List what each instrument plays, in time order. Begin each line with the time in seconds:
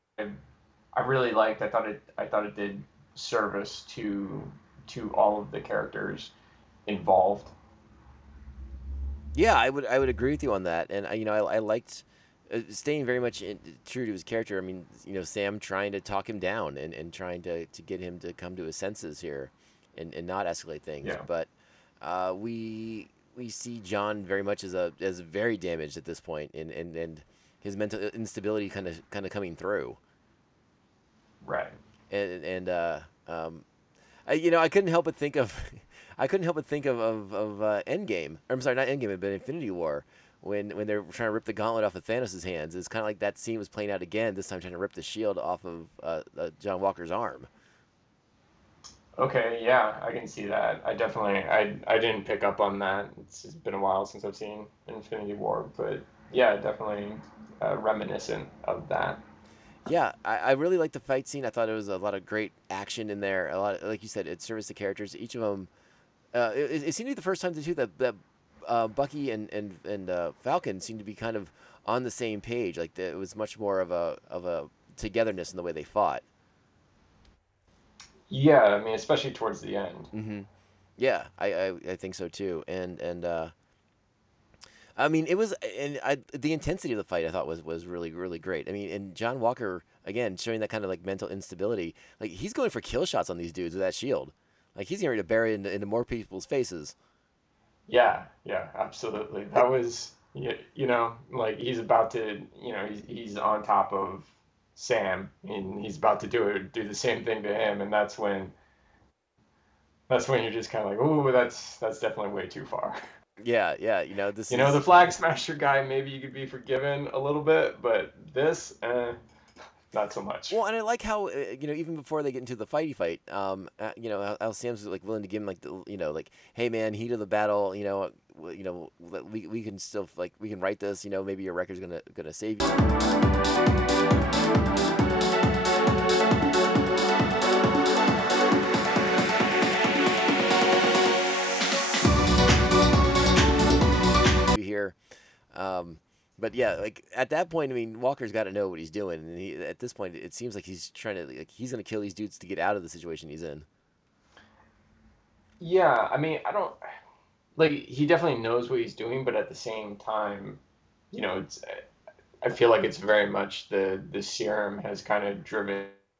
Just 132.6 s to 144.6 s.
Already playing: analog synth pad E3 B3 D4 G4 F#5, supersaw synth C#4 E4 G4 C#5
132.67 analog synth bass E1, closed hi-hat
132.78 supersaw synth A3 D4 E4 A4, kick, closed hi-hat
132.89 analog synth bass E2, closed hi-hat
133.00 analog synth bass E1, open hi-hat
133.11 analog synth bass E1, closed hi-hat
133.22 supersaw synth D4 G4 B4 D5, kick, closed hi-hat
133.34 analog synth bass E1, closed hi-hat
133.44 analog synth bass E1, open hi-hat
133.56 analog synth bass E1, supersaw synth F#4 B4 D5 F#5, closed hi-hat
133.67 kick, closed hi-hat
133.78 analog synth bass E1, closed hi-hat
133.89 analog synth bass E1, supersaw synth D4 G4 B4 D5, open hi-hat
134.00 analog synth bass E1, closed hi-hat
134.11 supersaw synth C#4 E4 G4 C#5, kick, closed hi-hat
134.22 analog synth bass E1, closed hi-hat
134.33 analog synth bass E1, supersaw synth A3 D4 E4 A4, open hi-hat
134.44 analog synth bass D1, closed hi-hat
134.55 supersaw synth G3 D4 E4 G4, kick, closed hi-hat
134.66 analog synth bass E1, closed hi-hat
134.77 analog synth bass E1, open hi-hat
134.88 analog synth bass E1, closed hi-hat
134.99 analog synth pad F#3 A3 C#4, supersaw synth F#4 A4 C#5 F#5, kick, closed hi-hat, riser, high conga
135.10 analog synth bass A1, closed hi-hat
135.21 analog synth bass A1, open hi-hat
135.32 analog synth bass A1, supersaw synth A4 E5 F#5 A5, closed hi-hat
135.43 kick, closed hi-hat
135.54 analog synth bass A1, closed hi-hat
135.65 analog synth bass A1, supersaw synth F#4 A4 C#5 F#5, open hi-hat
135.76 analog synth bass A1, closed hi-hat
135.87 supersaw synth F#4 A4 C#5 F#5, kick, closed hi-hat
135.98 analog synth bass A1, closed hi-hat
136.09 analog synth bass A1, open hi-hat
136.20 analog synth bass A1, supersaw synth A4 E5 F#5 A5, closed hi-hat
136.31 kick, closed hi-hat
136.42 analog synth bass A2, closed hi-hat, high conga
136.53 analog synth bass A1, supersaw synth F#4 A4 C#5 F#5, open hi-hat
136.64 analog synth bass A1, closed hi-hat
136.75 analog synth pad G3 B3 D4, supersaw synth F#4 A4 C#5 F#5, kick, closed hi-hat, high conga
136.86 analog synth bass G1, closed hi-hat
136.97 analog synth bass G1, open hi-hat
137.08 analog synth bass G1, supersaw synth A4 E5 F#5 A5, closed hi-hat
137.20 kick, closed hi-hat
137.31 analog synth bass G1, closed hi-hat
137.42 analog synth bass G1, supersaw synth F#4 A4 C#5 F#5, open hi-hat
137.53 analog synth bass G1, closed hi-hat
137.64 supersaw synth F#4 A4 C#5 F#5, kick, closed hi-hat
137.75 analog synth bass G1, closed hi-hat, high conga
137.86 analog synth bass G1, open hi-hat
137.97 analog synth bass G1, supersaw synth A4 E5 F#5 A5, closed hi-hat
138.08 kick, closed hi-hat
138.19 analog synth bass G2, closed hi-hat
138.30 analog synth bass G1, supersaw synth F#4 A4 C#5 F#5, open hi-hat
138.41 analog synth bass G1, closed hi-hat
138.52 analog synth pad F#3 D4, supersaw synth F#4 A4 C#5 F#5, kick, closed hi-hat, high conga
138.63 analog synth bass B1, closed hi-hat
138.74 analog synth bass B1, kick, open hi-hat
138.85 analog synth bass B1, supersaw synth A4 E5 F#5 A5, closed hi-hat
138.96 supersaw synth F#4 A4 C#5 F#5, kick, closed hi-hat
139.07 analog synth bass B1, closed hi-hat
139.18 analog synth bass B1, kick, open hi-hat
139.29 analog synth bass B1, supersaw synth A4 E5 F#5 A5, closed hi-hat
139.40 supersaw synth F#4 A4 C#5 F#5, kick, closed hi-hat
139.51 analog synth bass B1, closed hi-hat
139.62 analog synth bass B1, kick, open hi-hat
139.73 analog synth bass B1, supersaw synth A4 E5 F#5 A5, closed hi-hat
139.84 supersaw synth F#4 A4 C#5 F#5, kick, closed hi-hat
139.95 analog synth bass F#1, closed hi-hat, high conga
140.06 analog synth bass B1, kick, open hi-hat
140.17 analog synth bass B1, supersaw synth A4 E5 F#5 A5, closed hi-hat
140.28 analog synth pad A#3 C#4, supersaw synth F#4 A#4 C#5 F#5, kick, closed hi-hat, high conga
140.39 analog synth bass F#1, kick, closed hi-hat
140.50 analog synth bass F#1, supersaw synth F#4 A#4 C#5 F#5, kick, open hi-hat
140.62 analog synth bass F#1, kick, closed hi-hat
140.72 supersaw synth F#4 A#4 C#5 F#5, kick, closed hi-hat
140.84 analog synth bass F#1, kick, closed hi-hat
140.95 analog synth bass F#1, supersaw synth F#4 A#4 C#5 F#5, kick, open hi-hat
141.06 analog synth bass F#1, kick, closed hi-hat
141.61 snare
141.72 snare
141.94 snare
142.05 analog synth pad F#3 B3 D4, supersaw synth D4 F#4 B4 D5 D6, kick, closed hi-hat, tambourine, crash, impact, high conga
142.16 analog synth bass B1, closed hi-hat, tambourine
142.27 analog synth bass B1, open hi-hat
142.38 analog synth bass B1, supersaw synth F#4 B4 D5 F#5 F#6, closed hi-hat, tambourine
142.49 kick, clap, closed hi-hat, tambourine
142.60 analog synth bass B1, closed hi-hat, tambourine
142.71 analog synth bass B1, supersaw synth D4 F#4 B4 D5 D6, open hi-hat
142.82 analog synth bass B1, closed hi-hat, tambourine
142.93 supersaw synth C#4 D4 F#4 C#5 C#6, kick, closed hi-hat, tambourine
143.04 analog synth bass B1, closed hi-hat, tambourine
143.15 analog synth bass B1, supersaw synth C#4 D4 F#4 C#5 C#6, open hi-hat
143.26 analog synth bass B1, closed hi-hat, tambourine
143.37 supersaw synth A3 D4 F#4 A4 A5, kick, clap, closed hi-hat, tambourine
143.48 analog synth bass F#1, closed hi-hat, tambourine, high conga
143.59 analog synth bass B1, open hi-hat
143.70 analog synth bass B1, closed hi-hat, tambourine, high conga
143.81 supersaw synth B3 D4 F#4 B4 B5, kick, closed hi-hat, tambourine, high conga
143.92 analog synth bass B1, closed hi-hat, tambourine
144.03 analog synth bass B1, open hi-hat
144.14 analog synth bass B1, supersaw synth D4 F#4 B4 D5 D6, closed hi-hat, tambourine
144.25 kick, clap, closed hi-hat, tambourine
144.36 analog synth bass B1, closed hi-hat, tambourine
144.47 analog synth bass B1, supersaw synth B3 D4 F#4 B4 B5, open hi-hat